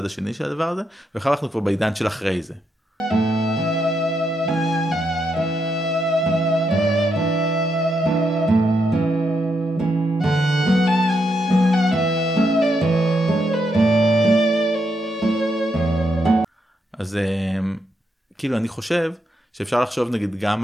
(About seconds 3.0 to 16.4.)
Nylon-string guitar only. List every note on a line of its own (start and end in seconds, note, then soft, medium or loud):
3.11 3.55 A2 soft
3.57 4.43 E3 soft
3.57 4.44 C#4 soft
4.48 4.88 E3 soft
4.48 4.89 C#4 soft
4.92 5.35 E2 soft
5.36 6.22 E3 soft
5.36 6.22 C#4 soft
6.26 6.67 E3 soft
6.26 6.67 C#4 soft
6.71 7.15 G#2 medium
7.16 8.01 E3 soft
7.16 8.01 D4 soft
8.05 8.44 E3 soft
8.05 8.44 D4 soft
8.48 8.90 A2 medium
8.92 9.75 E3 soft
8.92 9.76 C#4 soft
9.79 10.19 E3 soft
9.79 10.19 C#4 soft
10.24 10.64 D3 medium
10.66 11.46 F#3 soft
10.66 11.46 B3 medium
11.50 11.89 F#3 soft
11.50 11.89 B3 soft
11.93 12.35 E3 medium
12.36 12.77 A3 soft
12.36 12.78 C#4 medium
12.81 13.26 E3 medium
13.28 13.72 G#3 soft
13.28 13.72 D4 soft
13.75 14.23 A2 medium
14.24 15.19 A3 soft
14.24 15.20 E4 soft
15.22 15.70 A3 soft
15.22 15.70 E4 soft
15.74 16.24 E2 soft
16.25 16.45 A3 soft
16.25 16.45 E4 soft
16.25 16.45 F#5 medium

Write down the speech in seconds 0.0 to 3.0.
השני של הדבר הזה ואחר אנחנו כבר בעידן של אחרי זה.